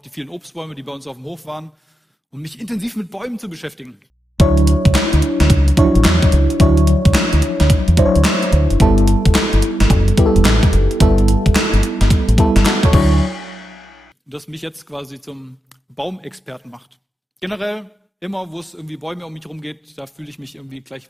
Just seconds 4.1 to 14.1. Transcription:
4.40 4.73 D2 loud
4.40 5.25 F#3 medium
4.40 5.26 D4 medium
4.40 5.26 E4 medium
4.40 5.26 C#5 medium
4.40 kick loud
4.40 closed hi-hat medium
4.57 closed hi-hat soft
4.67 closed hi-hat medium
4.85 4.92 C#2 medium
4.85 kick medium
4.85 closed hi-hat medium
4.95 muted fingered electric bass stroke soft
4.95 snare loud
4.95 clap medium
4.95 closed hi-hat medium
5.13 5.20 D2 medium
5.13 closed hi-hat soft
5.22 closed hi-hat medium
5.40 5.47 D2 medium
5.40 snare medium
5.40 closed hi-hat medium
5.50 5.70 C#2 loud
5.50 kick medium
5.50 closed hi-hat medium
5.68 closed hi-hat medium
5.77 5.86 F3 medium
5.77 6.44 D4 medium
5.77 6.44 E4 medium
5.77 6.44 C#5 medium
5.77 kick medium
5.77 closed hi-hat medium
5.84 6.47 F#3 medium
5.95 6.02 A1 medium
5.95 closed hi-hat medium
6.05 6.18 E2 medium
6.05 snare loud
6.05 clap medium
6.05 closed hi-hat medium
6.23 kick medium
6.23 closed hi-hat soft
6.32 6.46 C#2 medium
6.32 closed hi-hat medium
6.50 closed hi-hat soft
6.60 6.93 D2 loud
6.60 7.46 F#3 medium
6.60 7.46 D4 medium
6.60 7.46 E4 medium
6.60 7.46 C#5 medium
6.60 kick loud
6.60 closed hi-hat medium
6.77 closed hi-hat soft
6.87 closed hi-hat medium
7.05 7.12 C#2 medium
7.05 kick medium
7.05 closed hi-hat medium
7.14 muted fingered electric bass stroke soft
7.14 snare loud
7.14 clap medium
7.14 closed hi-hat medium
7.33 7.40 D2 medium
7.33 closed hi-hat soft
7.42 closed hi-hat medium
7.60 7.67 D2 medium
7.60 snare medium
7.60 closed hi-hat medium
7.70 kick medium
7.70 closed hi-hat medium
7.88 7.95 E2 medium
7.88 closed hi-hat medium
7.97 8.64 F#3 medium
7.97 8.64 D4 medium
7.97 8.64 E4 medium
7.97 8.07 C5 medium
7.97 kick medium
7.97 closed hi-hat medium
8.05 8.68 C#5 medium
8.15 8.23 D2 medium
8.15 closed hi-hat soft
8.25 snare loud
8.25 clap medium
8.25 closed hi-hat medium
8.43 closed hi-hat soft
8.52 8.66 D2 medium
8.52 closed hi-hat medium
8.70 8.77 F#1 medium
8.70 closed hi-hat medium
8.80 9.13 G1 medium
8.80 9.66 G3 medium
8.80 9.66 B3 medium
8.80 9.66 E4 medium
8.80 9.67 A4 medium
8.80 kick loud
8.80 closed hi-hat medium
8.98 closed hi-hat soft
9.07 closed hi-hat medium
9.25 9.33 F#1 medium
9.25 kick medium
9.25 closed hi-hat soft
9.35 snare loud
9.35 clap medium
9.35 closed hi-hat medium
9.53 9.60 G1 medium
9.53 closed hi-hat soft
9.62 closed hi-hat medium
9.80 9.87 G1 medium
9.80 snare medium
9.80 closed hi-hat medium
9.90 10.10 F#1 loud
9.90 kick medium
9.90 closed hi-hat medium
10.08 closed hi-hat medium
10.18 10.84 G3 medium
10.18 10.84 B3 medium
10.18 10.85 E4 medium
10.18 10.27 G4 medium
10.18 kick medium
10.18 closed hi-hat medium
10.26 10.88 A4 medium
10.35 10.43 E1 medium
10.35 closed hi-hat medium
10.45 10.58 A1 medium
10.45 snare loud
10.45 clap medium
10.45 closed hi-hat medium
10.63 kick loud
10.63 closed hi-hat soft
10.73 10.86 F#1 medium
10.73 closed hi-hat medium
10.91 closed hi-hat soft
11.00 11.34 G1 loud
11.00 11.86 G3 medium
11.00 11.86 B3 medium
11.00 11.87 E4 medium
11.00 11.87 A4 medium
11.00 kick loud
11.00 closed hi-hat medium
11.18 closed hi-hat soft
11.28 closed hi-hat medium
11.46 11.53 F#1 medium
11.46 kick medium
11.46 closed hi-hat medium
11.55 muted fingered electric bass stroke soft
11.55 snare loud
11.55 clap medium
11.55 closed hi-hat medium
11.73 11.80 G1 medium
11.73 closed hi-hat soft
11.83 closed hi-hat medium
12.01 12.08 G1 medium
12.01 snare medium
12.01 closed hi-hat soft
12.10 kick medium
12.10 closed hi-hat medium
12.28 12.35 A1 medium
12.28 closed hi-hat medium
12.38 12.93 G3 medium
12.38 12.93 B3 medium
12.38 12.93 E4 medium
12.38 12.66 A4 medium
12.38 kick medium
12.38 closed hi-hat medium
12.56 12.63 G1 medium
12.56 snare medium
12.56 closed hi-hat medium
12.66 12.83 F#4 medium
12.66 12.83 A4 medium
12.66 snare loud
12.66 clap medium
12.66 closed hi-hat medium
12.83 12.94 A4 medium
12.83 12.93 C#5 medium
12.83 kick medium
12.83 closed hi-hat soft
12.93 13.19 D2 loud
12.93 13.19 F#3 medium
12.93 13.19 D4 medium
12.93 13.19 E4 medium
12.93 13.19 C#5 medium
12.93 kick loud
12.93 crash medium

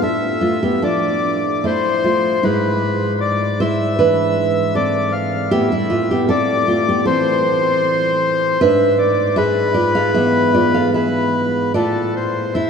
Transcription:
0.00 2.40 A2 medium
0.00 0.40 D4 medium
0.00 0.40 A4 medium
0.00 0.83 E5 medium
0.41 0.61 A3 medium
0.41 0.62 F4 medium
0.63 0.82 B3 medium
0.63 0.82 G4 medium
0.82 2.39 F3 medium
0.82 1.61 D4 medium
0.82 1.61 A4 medium
0.82 1.65 D5 medium
1.64 2.02 A3 medium
1.64 2.02 E4 medium
1.64 2.44 C5 medium
2.04 2.41 A3 medium
2.04 2.41 F4 medium
2.43 5.47 G#2 medium
2.43 3.56 G#3 medium
2.43 3.56 E4 medium
2.43 3.19 B4 medium
3.20 3.60 D5 medium
3.60 3.97 E4 medium
3.60 3.97 C5 loud
3.60 4.75 E5 medium
3.99 5.47 E3 medium
3.99 4.71 D4 medium
3.99 4.72 B4 medium
4.75 5.47 C4 medium
4.75 5.48 A4 medium
4.75 5.13 D5 medium
5.12 5.51 F5 medium
5.51 8.57 A2 medium
5.51 5.70 B3 medium
5.51 5.70 G4 loud
5.51 6.29 E5 medium
5.72 5.90 G3 medium
5.72 5.91 E4 medium
5.90 6.09 A3 medium
5.90 6.09 F4 loud
6.11 6.29 B3 medium
6.11 6.28 G4 medium
6.29 6.65 C4 medium
6.29 6.66 A4 loud
6.29 7.05 D5 medium
6.68 6.86 A3 medium
6.68 6.87 F4 medium
6.89 7.06 B3 medium
6.89 7.05 G4 medium
7.05 8.57 E3 medium
7.05 7.79 C4 medium
7.05 7.79 A4 medium
7.05 8.60 C5 medium
8.61 11.70 G#2 medium
8.61 9.33 D4 medium
8.61 9.34 B4 loud
8.61 8.98 E5 medium
8.98 9.36 D5 medium
9.36 9.73 G#4 medium
9.36 10.93 B4 medium
9.36 9.73 E5 loud
9.74 9.94 F4 medium
9.74 9.95 D5 loud
9.95 10.14 A4 medium
9.95 10.14 F5 medium
10.14 11.70 E3 medium
10.14 11.70 B3 medium
10.14 10.52 G#4 medium
10.14 10.53 E5 medium
10.55 10.73 F4 medium
10.55 10.74 D5 loud
10.74 10.94 A4 medium
10.74 10.94 F5 medium
10.94 11.71 G#4 medium
10.94 11.73 B4 medium
10.94 11.71 E5 medium
11.74 12.70 A2 medium
11.74 12.51 F4 medium
11.74 12.15 A4 medium
11.74 12.51 D5 loud
12.16 12.54 C5 medium
12.54 12.70 E4 medium
12.54 12.70 C5 loud
12.54 12.70 E5 medium

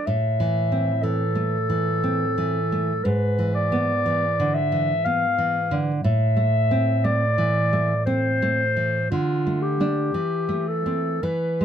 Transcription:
0.06 3.01 A2 soft
0.06 1.04 E5 medium
0.40 0.91 E3 soft
0.72 1.23 C4 soft
1.03 1.57 E3 soft
1.03 3.05 A4 medium
1.35 1.90 A3 soft
1.70 2.25 E3 soft
2.04 2.58 C4 soft
2.38 2.92 E3 soft
2.72 3.05 A3 soft
3.04 5.99 G#2 soft
3.04 3.54 B4 medium
3.39 3.91 E3 soft
3.54 4.56 D5 medium
3.72 4.25 B3 soft
4.06 4.58 E3 soft
4.40 4.92 D3 soft
4.54 5.06 E5 medium
4.72 5.24 E3 soft
5.05 5.58 B3 soft
5.05 5.77 F5 medium
5.38 5.91 E3 soft
5.71 6.04 D3 soft
6.04 9.07 A2 soft
6.04 7.06 E5 medium
6.37 6.90 A3 soft
6.71 7.24 C4 soft
7.04 7.58 A3 soft
7.04 8.05 D5 medium
7.38 7.92 E3 soft
7.73 8.28 A3 soft
8.06 8.62 C4 soft
8.06 9.09 C5 medium
8.42 8.98 A3 soft
8.77 9.11 E3 soft
9.10 10.11 D3 soft
9.10 9.64 F4 medium
9.47 9.79 A3 soft
9.62 10.69 G4 medium
9.80 10.11 A3 soft
9.80 10.11 D4 soft
10.14 11.19 E3 soft
10.49 10.85 A3 soft
10.68 11.24 A4 medium
10.86 11.19 A3 soft
10.86 11.19 C4 soft
11.23 11.65 E3 soft
11.23 11.65 B4 medium
11.61 11.65 G#3 soft

